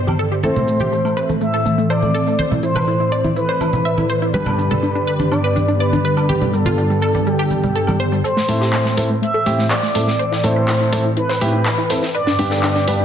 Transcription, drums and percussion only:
0.08 high conga, high woodblock
0.43 high conga, shaker
0.56 low conga, high woodblock, shaker
0.68 shaker
0.80 high conga, low conga, shaker
0.92 shaker
1.05 high woodblock, shaker
1.17 shaker
1.29 high conga, shaker
1.41 high woodblock, shaker
1.54 shaker
1.66 high conga, shaker
1.79 shaker
1.90 high woodblock, shaker
2.02 high conga, shaker
2.15 shaker
2.27 high woodblock, shaker
2.39 high conga, shaker
2.51 low conga, shaker
2.63 shaker
2.75 high conga, low conga, high woodblock, shaker
2.87 shaker
3.00 shaker
3.11 high woodblock, shaker
3.24 high conga, shaker
3.36 shaker
3.49 shaker
3.61 high conga, high woodblock, shaker
3.73 low conga, shaker
3.85 shaker
3.97 high conga, high woodblock, shaker
4.09 shaker
4.22 shaker
4.34 high conga, shaker
4.46 low conga, high woodblock, shaker
4.59 shaker
4.70 high conga, low conga, shaker
4.82 high woodblock, shaker
4.95 shaker
5.07 shaker
5.19 high conga, shaker
5.32 high woodblock, shaker
5.44 shaker
5.56 high conga, shaker
5.68 high woodblock, shaker
5.80 shaker
5.93 high conga, shaker
6.05 shaker
6.17 high woodblock, shaker
6.29 high conga, shaker
6.41 low conga, shaker
6.53 high woodblock, shaker
6.65 high conga, low conga, shaker
6.77 shaker
6.91 shaker
7.02 high woodblock, shaker
7.15 high conga, shaker
7.26 shaker
7.39 high woodblock, shaker
7.51 high conga, shaker
7.64 low conga, shaker
7.75 shaker
7.87 high conga, high woodblock, shaker
8.00 shaker
8.13 shaker
8.25 closed hi-hat
8.37 snare
8.48 closed hi-hat, open hi-hat
8.62 snare
8.73 snare, clap, closed hi-hat
8.85 snare
8.97 closed hi-hat, open hi-hat
9.23 closed hi-hat
9.46 closed hi-hat, open hi-hat
9.59 snare
9.70 snare, clap, closed hi-hat
9.83 snare
9.95 closed hi-hat, open hi-hat
10.08 snare
10.19 closed hi-hat
10.33 snare
10.43 closed hi-hat, open hi-hat
10.68 snare, clap, closed hi-hat
10.93 closed hi-hat, open hi-hat
11.17 closed hi-hat
11.30 snare
11.41 closed hi-hat, open hi-hat
11.65 snare, clap, closed hi-hat
11.90 snare, closed hi-hat, open hi-hat
12.03 snare
12.15 closed hi-hat
12.27 snare
12.39 closed hi-hat, open hi-hat
12.51 snare
12.63 snare, clap, closed hi-hat
12.75 snare
12.88 closed hi-hat, open hi-hat

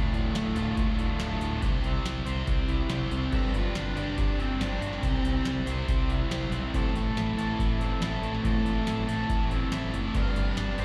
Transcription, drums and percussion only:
0.14 open hi-hat
0.35 snare, open hi-hat
0.56 open hi-hat
0.77 kick, open hi-hat
0.99 open hi-hat
1.20 snare, open hi-hat
1.41 open hi-hat
1.62 kick, open hi-hat
1.84 open hi-hat
2.05 snare, open hi-hat
2.26 open hi-hat
2.47 kick, open hi-hat
2.69 open hi-hat
2.89 snare, open hi-hat
3.12 open hi-hat
3.33 kick, open hi-hat
3.54 open hi-hat
3.75 snare, open hi-hat
3.97 open hi-hat
4.18 kick, open hi-hat
4.40 open hi-hat
4.61 snare, open hi-hat
4.82 open hi-hat
4.93 snare
5.03 kick, open hi-hat
5.25 open hi-hat
5.45 snare, open hi-hat
5.67 open hi-hat
5.88 kick, open hi-hat
6.10 open hi-hat
6.31 snare, open hi-hat
6.52 open hi-hat
6.74 kick, open hi-hat
6.96 open hi-hat
7.17 snare, open hi-hat
7.39 open hi-hat
7.59 kick, open hi-hat
7.81 open hi-hat
8.02 snare, open hi-hat
8.23 open hi-hat
8.35 snare
8.45 kick, open hi-hat
8.66 open hi-hat
8.87 snare, open hi-hat
9.09 open hi-hat
9.30 kick, open hi-hat
9.51 open hi-hat
9.72 snare, open hi-hat
9.94 open hi-hat
10.15 kick, open hi-hat
10.36 open hi-hat
10.57 snare, open hi-hat
10.78 open hi-hat

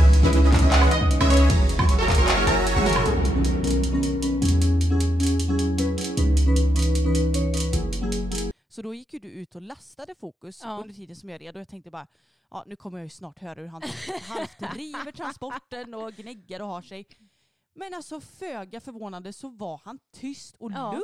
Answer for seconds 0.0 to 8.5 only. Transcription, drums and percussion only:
0.13 closed hi-hat
0.33 closed hi-hat
0.52 kick, clap, closed hi-hat
0.56 closed hi-hat
0.59 closed hi-hat
0.72 clap, closed hi-hat
0.82 high woodblock
0.91 closed hi-hat
1.01 kick
1.11 closed hi-hat
1.21 high woodblock
1.30 closed hi-hat, open hi-hat
1.37 closed hi-hat
1.50 kick, closed hi-hat, ride
1.69 closed hi-hat
1.79 kick, high woodblock
1.89 closed hi-hat
2.08 kick, clap, closed hi-hat
2.12 closed hi-hat
2.15 closed hi-hat
2.28 clap, closed hi-hat
2.47 closed hi-hat
2.67 closed hi-hat
2.76 high tom
2.86 closed hi-hat, open hi-hat, mid tom
2.93 closed hi-hat, mid tom, high woodblock
3.06 closed hi-hat
3.25 closed hi-hat
3.45 closed hi-hat
3.64 closed hi-hat
3.67 closed hi-hat
3.71 closed hi-hat
3.84 closed hi-hat
4.03 closed hi-hat
4.22 closed hi-hat
4.42 closed hi-hat
4.45 closed hi-hat
4.49 closed hi-hat
4.62 closed hi-hat
4.81 closed hi-hat
5.00 closed hi-hat
5.20 closed hi-hat
5.23 closed hi-hat
5.26 closed hi-hat
5.40 closed hi-hat
5.59 closed hi-hat
5.78 closed hi-hat
5.98 closed hi-hat
6.01 closed hi-hat
6.04 closed hi-hat
6.17 closed hi-hat
6.37 closed hi-hat
6.56 closed hi-hat
6.76 closed hi-hat
6.79 closed hi-hat
6.82 closed hi-hat
6.95 closed hi-hat
7.15 closed hi-hat
7.34 closed hi-hat
7.54 closed hi-hat
7.57 closed hi-hat
7.60 closed hi-hat
7.73 closed hi-hat
7.93 closed hi-hat
8.12 closed hi-hat
8.32 closed hi-hat
8.35 closed hi-hat
8.38 closed hi-hat

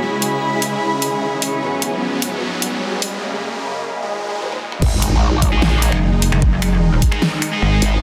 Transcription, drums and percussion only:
0.22 closed hi-hat
0.62 closed hi-hat
1.02 closed hi-hat
1.42 open hi-hat
1.82 closed hi-hat
2.22 closed hi-hat
2.62 closed hi-hat
3.02 open hi-hat
4.42 high tom
4.52 high tom
4.72 mid tom
4.82 kick, crash
5.02 closed hi-hat
5.42 kick, closed hi-hat
5.62 snare
5.82 closed hi-hat
5.92 finger snap
6.22 open hi-hat
6.32 finger snap
6.42 kick
6.62 finger snap, closed hi-hat
7.02 kick, closed hi-hat
7.12 finger snap
7.22 snare
7.42 finger snap, closed hi-hat
7.82 open hi-hat

